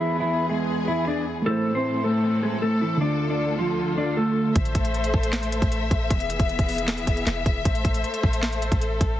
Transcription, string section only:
0, 0, Header, 1, 2, 480
1, 0, Start_track
1, 0, Key_signature, 0, "minor"
1, 0, Tempo, 387097
1, 1810, Time_signature, 4, 2, 24, 8
1, 11398, End_track
2, 0, Start_track
2, 0, Title_t, "String section"
2, 0, Program_c, 0, 48
2, 0, Note_on_c, 0, 40, 75
2, 0, Note_on_c, 0, 52, 68
2, 0, Note_on_c, 0, 59, 71
2, 0, Note_on_c, 0, 68, 84
2, 1772, Note_off_c, 0, 52, 0
2, 1791, Note_off_c, 0, 40, 0
2, 1791, Note_off_c, 0, 59, 0
2, 1791, Note_off_c, 0, 68, 0
2, 1809, Note_on_c, 0, 45, 78
2, 1809, Note_on_c, 0, 52, 70
2, 1809, Note_on_c, 0, 60, 71
2, 1809, Note_on_c, 0, 69, 86
2, 3710, Note_off_c, 0, 45, 0
2, 3710, Note_off_c, 0, 52, 0
2, 3710, Note_off_c, 0, 60, 0
2, 3730, Note_on_c, 0, 38, 80
2, 3730, Note_on_c, 0, 50, 71
2, 3730, Note_on_c, 0, 65, 71
2, 5611, Note_off_c, 0, 69, 0
2, 5631, Note_off_c, 0, 38, 0
2, 5631, Note_off_c, 0, 50, 0
2, 5631, Note_off_c, 0, 65, 0
2, 5650, Note_on_c, 0, 57, 77
2, 5650, Note_on_c, 0, 69, 72
2, 5651, Note_on_c, 0, 72, 71
2, 5651, Note_on_c, 0, 76, 90
2, 7551, Note_off_c, 0, 57, 0
2, 7551, Note_off_c, 0, 69, 0
2, 7551, Note_off_c, 0, 72, 0
2, 7569, Note_on_c, 0, 52, 80
2, 7569, Note_on_c, 0, 68, 74
2, 7570, Note_on_c, 0, 59, 74
2, 9471, Note_off_c, 0, 52, 0
2, 9471, Note_off_c, 0, 59, 0
2, 9471, Note_off_c, 0, 68, 0
2, 9490, Note_on_c, 0, 57, 77
2, 9490, Note_on_c, 0, 69, 72
2, 9490, Note_on_c, 0, 72, 72
2, 11361, Note_off_c, 0, 76, 0
2, 11391, Note_off_c, 0, 57, 0
2, 11391, Note_off_c, 0, 72, 0
2, 11398, Note_off_c, 0, 69, 0
2, 11398, End_track
0, 0, End_of_file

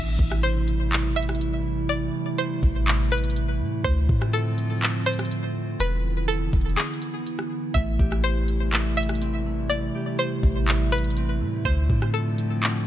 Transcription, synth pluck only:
0, 0, Header, 1, 2, 480
1, 0, Start_track
1, 0, Key_signature, 0, "minor"
1, 0, Tempo, 487805
1, 1866, Time_signature, 4, 2, 24, 8
1, 12661, End_track
2, 0, Start_track
2, 0, Title_t, "Synth pluck"
2, 0, Program_c, 0, 84
2, 0, Note_on_c, 0, 76, 107
2, 392, Note_off_c, 0, 76, 0
2, 425, Note_on_c, 0, 72, 82
2, 1106, Note_off_c, 0, 72, 0
2, 1143, Note_on_c, 0, 76, 84
2, 1373, Note_off_c, 0, 76, 0
2, 1862, Note_on_c, 0, 74, 96
2, 2315, Note_off_c, 0, 74, 0
2, 2346, Note_on_c, 0, 72, 81
2, 3027, Note_off_c, 0, 72, 0
2, 3068, Note_on_c, 0, 71, 89
2, 3295, Note_off_c, 0, 71, 0
2, 3783, Note_on_c, 0, 72, 102
2, 4236, Note_off_c, 0, 72, 0
2, 4264, Note_on_c, 0, 69, 88
2, 4946, Note_off_c, 0, 69, 0
2, 4981, Note_on_c, 0, 72, 82
2, 5211, Note_off_c, 0, 72, 0
2, 5710, Note_on_c, 0, 71, 109
2, 6160, Note_off_c, 0, 71, 0
2, 6179, Note_on_c, 0, 69, 92
2, 6634, Note_off_c, 0, 69, 0
2, 6663, Note_on_c, 0, 68, 97
2, 7115, Note_off_c, 0, 68, 0
2, 7618, Note_on_c, 0, 76, 106
2, 8073, Note_off_c, 0, 76, 0
2, 8105, Note_on_c, 0, 72, 82
2, 8786, Note_off_c, 0, 72, 0
2, 8827, Note_on_c, 0, 76, 81
2, 9055, Note_off_c, 0, 76, 0
2, 9540, Note_on_c, 0, 74, 102
2, 9994, Note_off_c, 0, 74, 0
2, 10026, Note_on_c, 0, 72, 83
2, 10707, Note_off_c, 0, 72, 0
2, 10748, Note_on_c, 0, 71, 91
2, 10975, Note_off_c, 0, 71, 0
2, 11466, Note_on_c, 0, 72, 105
2, 11917, Note_off_c, 0, 72, 0
2, 11943, Note_on_c, 0, 69, 84
2, 12625, Note_off_c, 0, 69, 0
2, 12661, End_track
0, 0, End_of_file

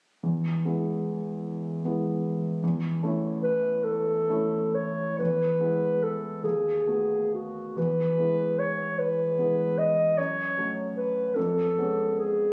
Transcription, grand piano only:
0, 0, Header, 1, 2, 480
1, 0, Start_track
1, 0, Key_signature, 4, "major"
1, 0, Tempo, 829876
1, 131, Time_signature, 6, 3, 24, 8
1, 608, Tempo, 792602
1, 2048, Tempo, 882353
1, 3008, Tempo, 837989
1, 3968, Tempo, 894188
1, 4448, Tempo, 801068
1, 6848, Tempo, 855920
1, 7269, End_track
2, 0, Start_track
2, 0, Title_t, "Grand piano"
2, 0, Program_c, 0, 0
2, 134, Note_on_c, 0, 40, 32
2, 245, Control_c, 0, 64, 127
2, 366, Note_off_c, 0, 40, 0
2, 377, Note_on_c, 0, 56, 25
2, 379, Note_on_c, 0, 59, 23
2, 380, Note_on_c, 0, 64, 24
2, 1063, Note_off_c, 0, 56, 0
2, 1064, Note_off_c, 0, 59, 0
2, 1065, Note_off_c, 0, 64, 0
2, 1090, Note_on_c, 0, 56, 27
2, 1093, Note_on_c, 0, 59, 27
2, 1097, Note_on_c, 0, 64, 28
2, 1539, Note_off_c, 0, 56, 0
2, 1540, Note_off_c, 0, 59, 0
2, 1542, Note_off_c, 0, 64, 0
2, 1566, Note_on_c, 0, 40, 42
2, 1570, Control_c, 0, 64, 0
2, 1655, Control_c, 0, 64, 127
2, 1798, Note_off_c, 0, 40, 0
2, 1807, Note_on_c, 0, 57, 31
2, 1809, Note_on_c, 0, 61, 32
2, 1812, Note_on_c, 0, 64, 33
2, 2497, Note_off_c, 0, 57, 0
2, 2498, Note_off_c, 0, 61, 0
2, 2499, Note_off_c, 0, 64, 0
2, 2519, Note_on_c, 0, 57, 34
2, 2521, Note_on_c, 0, 61, 36
2, 2523, Note_on_c, 0, 64, 38
2, 2988, Note_off_c, 0, 57, 0
2, 2989, Note_off_c, 0, 61, 0
2, 2990, Note_off_c, 0, 64, 0
2, 3008, Note_on_c, 0, 40, 38
2, 3020, Control_c, 0, 64, 0
2, 3126, Control_c, 0, 64, 127
2, 3236, Note_off_c, 0, 40, 0
2, 3242, Note_on_c, 0, 56, 25
2, 3245, Note_on_c, 0, 59, 26
2, 3248, Note_on_c, 0, 64, 28
2, 3694, Note_off_c, 0, 56, 0
2, 3696, Note_off_c, 0, 59, 0
2, 3697, Note_off_c, 0, 64, 0
2, 3719, Note_on_c, 0, 39, 37
2, 3727, Control_c, 0, 64, 0
2, 3848, Control_c, 0, 64, 127
2, 3961, Note_off_c, 0, 39, 0
2, 3968, Note_on_c, 0, 57, 28
2, 3969, Note_on_c, 0, 59, 28
2, 3973, Note_on_c, 0, 66, 29
2, 4426, Note_off_c, 0, 57, 0
2, 4427, Note_off_c, 0, 59, 0
2, 4429, Note_off_c, 0, 66, 0
2, 4448, Note_on_c, 0, 40, 36
2, 4457, Control_c, 0, 64, 0
2, 4579, Control_c, 0, 64, 127
2, 4690, Note_off_c, 0, 40, 0
2, 4699, Note_on_c, 0, 56, 27
2, 4703, Note_on_c, 0, 59, 29
2, 4704, Note_on_c, 0, 64, 30
2, 5393, Note_off_c, 0, 56, 0
2, 5395, Note_off_c, 0, 59, 0
2, 5396, Note_off_c, 0, 64, 0
2, 5419, Note_on_c, 0, 56, 29
2, 5420, Note_on_c, 0, 59, 30
2, 5424, Note_on_c, 0, 64, 33
2, 5870, Note_off_c, 0, 56, 0
2, 5870, Note_off_c, 0, 59, 0
2, 5873, Note_off_c, 0, 64, 0
2, 5897, Note_on_c, 0, 42, 45
2, 5902, Control_c, 0, 64, 0
2, 6018, Control_c, 0, 64, 127
2, 6127, Note_off_c, 0, 42, 0
2, 6132, Note_on_c, 0, 54, 32
2, 6137, Note_on_c, 0, 57, 27
2, 6139, Note_on_c, 0, 61, 32
2, 6579, Note_off_c, 0, 54, 0
2, 6582, Note_off_c, 0, 57, 0
2, 6583, Note_off_c, 0, 61, 0
2, 6602, Note_on_c, 0, 41, 41
2, 6613, Control_c, 0, 64, 0
2, 6722, Control_c, 0, 64, 127
2, 6840, Note_off_c, 0, 41, 0
2, 6854, Note_on_c, 0, 56, 32
2, 6856, Note_on_c, 0, 59, 31
2, 6856, Note_on_c, 0, 61, 35
2, 7269, Note_off_c, 0, 56, 0
2, 7269, Note_off_c, 0, 59, 0
2, 7269, Note_off_c, 0, 61, 0
2, 7269, End_track
0, 0, End_of_file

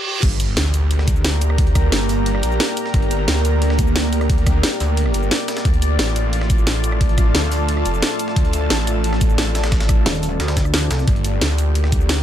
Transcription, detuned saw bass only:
0, 0, Header, 1, 2, 480
1, 0, Start_track
1, 0, Key_signature, -2, "minor"
1, 0, Tempo, 338983
1, 324, Time_signature, 4, 2, 24, 8
1, 17313, End_track
2, 0, Start_track
2, 0, Title_t, "Detuned saw bass"
2, 0, Program_c, 0, 39
2, 325, Note_on_c, 0, 31, 98
2, 785, Note_off_c, 0, 31, 0
2, 804, Note_on_c, 0, 38, 97
2, 2705, Note_off_c, 0, 38, 0
2, 2723, Note_on_c, 0, 31, 100
2, 3424, Note_off_c, 0, 31, 0
2, 3444, Note_on_c, 0, 34, 96
2, 3665, Note_off_c, 0, 34, 0
2, 4164, Note_on_c, 0, 31, 99
2, 4625, Note_off_c, 0, 31, 0
2, 4642, Note_on_c, 0, 38, 101
2, 6544, Note_off_c, 0, 38, 0
2, 6803, Note_on_c, 0, 38, 98
2, 7264, Note_off_c, 0, 38, 0
2, 7283, Note_on_c, 0, 31, 98
2, 7504, Note_off_c, 0, 31, 0
2, 8003, Note_on_c, 0, 38, 98
2, 8464, Note_off_c, 0, 38, 0
2, 8483, Note_on_c, 0, 33, 101
2, 10385, Note_off_c, 0, 33, 0
2, 10403, Note_on_c, 0, 38, 100
2, 11105, Note_off_c, 0, 38, 0
2, 11123, Note_on_c, 0, 29, 100
2, 11344, Note_off_c, 0, 29, 0
2, 11843, Note_on_c, 0, 38, 97
2, 12304, Note_off_c, 0, 38, 0
2, 12324, Note_on_c, 0, 33, 100
2, 14225, Note_off_c, 0, 33, 0
2, 15683, Note_on_c, 0, 31, 97
2, 16144, Note_off_c, 0, 31, 0
2, 16164, Note_on_c, 0, 38, 101
2, 17313, Note_off_c, 0, 38, 0
2, 17313, End_track
0, 0, End_of_file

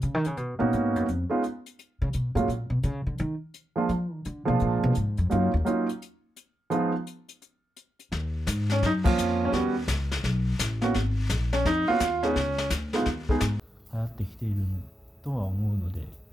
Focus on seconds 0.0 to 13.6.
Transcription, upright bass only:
0, 0, Header, 1, 3, 480
1, 0, Start_track
1, 0, Key_signature, -6, "minor"
1, 0, Tempo, 352319
1, 1475, Time_signature, 4, 2, 24, 8
1, 18525, End_track
2, 0, Start_track
2, 0, Title_t, "Upright bass"
2, 0, Program_c, 0, 32
2, 39, Note_on_c, 0, 49, 79
2, 197, Note_off_c, 0, 49, 0
2, 197, Note_on_c, 0, 51, 87
2, 356, Note_off_c, 0, 51, 0
2, 356, Note_on_c, 0, 49, 76
2, 504, Note_off_c, 0, 49, 0
2, 504, Note_on_c, 0, 47, 80
2, 810, Note_off_c, 0, 47, 0
2, 816, Note_on_c, 0, 46, 77
2, 985, Note_off_c, 0, 46, 0
2, 999, Note_on_c, 0, 44, 65
2, 1303, Note_off_c, 0, 44, 0
2, 1303, Note_on_c, 0, 42, 74
2, 1469, Note_off_c, 0, 42, 0
2, 1480, Note_on_c, 0, 41, 72
2, 1664, Note_off_c, 0, 41, 0
2, 2746, Note_on_c, 0, 49, 90
2, 2910, Note_off_c, 0, 49, 0
2, 2918, Note_on_c, 0, 47, 75
2, 3197, Note_off_c, 0, 47, 0
2, 3205, Note_on_c, 0, 45, 84
2, 3372, Note_off_c, 0, 45, 0
2, 3380, Note_on_c, 0, 46, 69
2, 3669, Note_off_c, 0, 46, 0
2, 3678, Note_on_c, 0, 47, 89
2, 3855, Note_off_c, 0, 47, 0
2, 3863, Note_on_c, 0, 49, 88
2, 4168, Note_off_c, 0, 49, 0
2, 4176, Note_on_c, 0, 50, 80
2, 4344, Note_off_c, 0, 50, 0
2, 4356, Note_on_c, 0, 51, 99
2, 4540, Note_off_c, 0, 51, 0
2, 5300, Note_on_c, 0, 53, 89
2, 5610, Note_off_c, 0, 53, 0
2, 5610, Note_on_c, 0, 51, 87
2, 5781, Note_off_c, 0, 51, 0
2, 5800, Note_on_c, 0, 50, 75
2, 6096, Note_off_c, 0, 50, 0
2, 6103, Note_on_c, 0, 47, 87
2, 6267, Note_off_c, 0, 47, 0
2, 6289, Note_on_c, 0, 46, 85
2, 6580, Note_off_c, 0, 46, 0
2, 6588, Note_on_c, 0, 47, 108
2, 6749, Note_off_c, 0, 47, 0
2, 6771, Note_on_c, 0, 44, 70
2, 7052, Note_off_c, 0, 44, 0
2, 7060, Note_on_c, 0, 41, 84
2, 7225, Note_off_c, 0, 41, 0
2, 7250, Note_on_c, 0, 42, 94
2, 7534, Note_off_c, 0, 42, 0
2, 7543, Note_on_c, 0, 39, 89
2, 7643, Note_off_c, 0, 39, 0
2, 11058, Note_on_c, 0, 39, 84
2, 11528, Note_off_c, 0, 39, 0
2, 11534, Note_on_c, 0, 44, 87
2, 12005, Note_off_c, 0, 44, 0
2, 12021, Note_on_c, 0, 42, 76
2, 12489, Note_off_c, 0, 42, 0
2, 12500, Note_on_c, 0, 41, 78
2, 12969, Note_off_c, 0, 41, 0
2, 12978, Note_on_c, 0, 39, 81
2, 13448, Note_off_c, 0, 39, 0
2, 13455, Note_on_c, 0, 37, 83
2, 13928, Note_off_c, 0, 37, 0
2, 13944, Note_on_c, 0, 35, 80
2, 14412, Note_off_c, 0, 35, 0
2, 14432, Note_on_c, 0, 33, 77
2, 14897, Note_off_c, 0, 33, 0
2, 14911, Note_on_c, 0, 32, 75
2, 15376, Note_off_c, 0, 32, 0
2, 15389, Note_on_c, 0, 34, 85
2, 15856, Note_off_c, 0, 34, 0
2, 15874, Note_on_c, 0, 41, 83
2, 16161, Note_off_c, 0, 41, 0
2, 16352, Note_on_c, 0, 39, 78
2, 16818, Note_off_c, 0, 39, 0
2, 16834, Note_on_c, 0, 37, 75
2, 17299, Note_off_c, 0, 37, 0
2, 17311, Note_on_c, 0, 38, 87
2, 17778, Note_off_c, 0, 38, 0
2, 17794, Note_on_c, 0, 39, 83
2, 18260, Note_off_c, 0, 39, 0
2, 18269, Note_on_c, 0, 44, 85
2, 18525, Note_off_c, 0, 44, 0
2, 18525, End_track
3, 0, Start_track
3, 0, Title_t, "Muted upright bass strokes"
3, 16205, Note_on_c, 9, 29, 37
3, 16341, Note_off_c, 9, 29, 0
3, 18525, End_track
0, 0, End_of_file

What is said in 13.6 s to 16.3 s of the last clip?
流行ってきているとは思うので